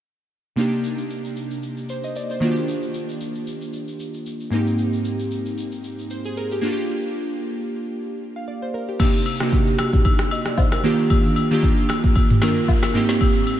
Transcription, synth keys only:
0.56 C3 A#3 D4 D#4
0.60 G4
1.90 C5
2.04 D#5
2.16 D5
2.31 C5
2.40 D#3 A#3 D4 F4
2.45 F#4
2.51 G4
4.50 G#2 A#3 C4 D#4
4.55 G4
6.11 C5
6.25 G#4
6.37 A#4
6.52 G4
6.61 A#3 D4 F4
6.66 F#4
6.72 G4
8.36 F5
8.48 D5
8.62 C5
8.74 A#4
8.89 G4
8.99 C3 A#3 D4 D#4 G4
9.40 C3 A#3 D4 D#4 F#4
9.49 G4
10.32 D#5
10.47 D5
10.58 C5
10.73 A#4
10.83 D#3 A#3 D4 F4 G4
11.51 D#3 A#3 D4 F4 G4
12.42 D#3 A#3 D4 F4 A#4
12.94 G#2 A#3 C4 D#4 G4

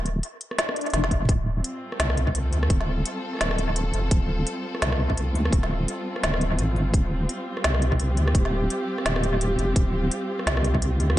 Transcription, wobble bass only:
Already playing: D1
0.93 F1
1.29 D1
2.00 C2
2.53 D2
2.70 D1
3.41 D1
3.94 F1
4.11 D1
4.82 C2
5.35 D2
5.52 D1
6.23 D1
6.59 A1
6.76 G1
6.94 D1
7.65 C2
8.17 D2
8.35 D1
9.05 D1
9.58 F1
9.76 D1
10.47 C2
11.00 D2

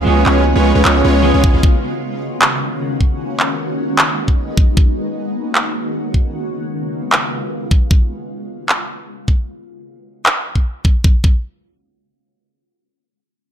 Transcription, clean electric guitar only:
0.04 F3 G#3 B3 C#4
0.08 G#4
1.23 F3 G#3 B3 C#4 G#4

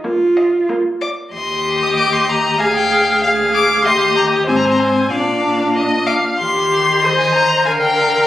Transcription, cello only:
0.04 F4
1.34 D#2
2.61 D2
3.86 D#2
4.48 G#2
5.11 A#2
6.38 D#3
7.66 D3

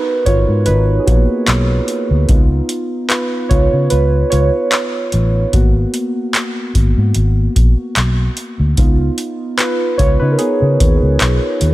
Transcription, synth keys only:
Already playing: B3 D#4 F#4 A#4 B4
0.26 F4 C#5
0.66 D#4 B4
0.99 G#4
1.06 A#3 B3 F#4
2.28 B3 D#4 F4
3.09 F4 B4
3.49 F4 C#5
3.90 F4 B4
4.30 F4 C#5
5.53 A#3 B3 F#4
8.77 B3 D#4 F4
9.57 F4 B4
9.98 F4 C#5
10.19 D#4 B4
10.32 A#4
10.38 B3 G#4

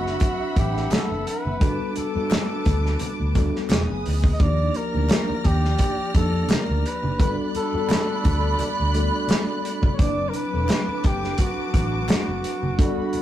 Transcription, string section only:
Already playing: E5 F#5 B5
1.61 B4 A5 D6
3.70 B4 G#5 D#6
4.39 D5 F6 A#6
7.20 D5 B5 F#6
9.99 B4 A5 D6
12.79 F#4 D5 B5

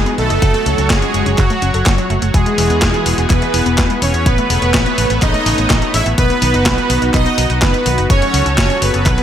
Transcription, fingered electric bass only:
0.18 B1
0.30 F#1
0.42 F#1
0.66 C#2
0.78 C#2
0.90 F#1
1.14 F#1
1.26 F#1
1.38 F#1
1.62 F#1
1.74 F#1
1.86 F#1
2.10 F#1
2.22 F#1
2.34 E1
2.58 E1
2.70 E2
2.82 E1
3.06 E1
3.18 E1
3.30 E1
3.54 E1
3.66 E1
3.78 E2
4.02 E1
4.14 E2
4.26 A1
4.50 E1
4.62 E1
4.74 A1
4.98 A1
5.10 A1
5.22 A1
5.46 A1
5.58 A1
5.70 A1
5.94 A1
6.06 A1
6.18 B1
6.42 B1
6.54 F#1
6.66 B1
6.90 B1
7.02 B1
7.14 B1
7.38 B1
7.50 B1
7.86 B1
7.98 F#1
8.10 F#1
8.34 C#2
8.46 C#2
8.58 F#1
8.82 F#1
8.94 F#1
9.06 B1

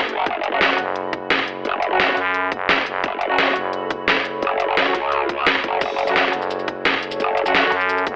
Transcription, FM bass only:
0.78 F#1
2.17 F#2
2.52 F#1
2.86 F#1
3.56 F#1
6.33 F#1
7.72 F#2
8.07 F#1

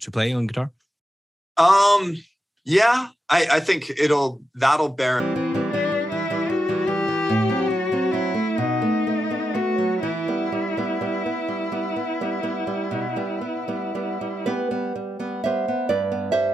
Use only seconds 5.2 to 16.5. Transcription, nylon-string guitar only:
Already playing: E3 G3
5.36 E3
5.54 E3 G3
5.73 E3 G3
5.92 G3
6.12 E3
6.30 E3 G3
6.50 G3
6.69 E3 G3
6.87 E3 G3
7.08 E3
7.29 A2
7.49 F#3 C4
7.70 F#3
7.92 F#3 C4
8.13 F#3 C4
8.34 A3
8.58 B2
8.82 A3 B3
9.07 A3
9.30 A3 B3
9.55 A3 B3
9.78 F#3
10.03 E3
10.28 G3 B3
10.52 G3
10.77 G3 B3
11.01 G3 B3
11.26 B3
11.48 G3
11.72 G3 B3
11.96 B3
12.21 G3 B3
12.43 G3 B3
12.67 G3
12.91 B2
13.16 G3 B3
13.41 B3
13.68 G3 B3
13.95 G3 B3
14.21 G3
14.46 B3 G4 B4
14.71 G3 B3
14.96 G3
15.19 G3 B3
15.44 G3 B3 C5 E5
15.68 B3
15.89 G2 B4 D5
16.12 B3
16.32 G3 C5 E5

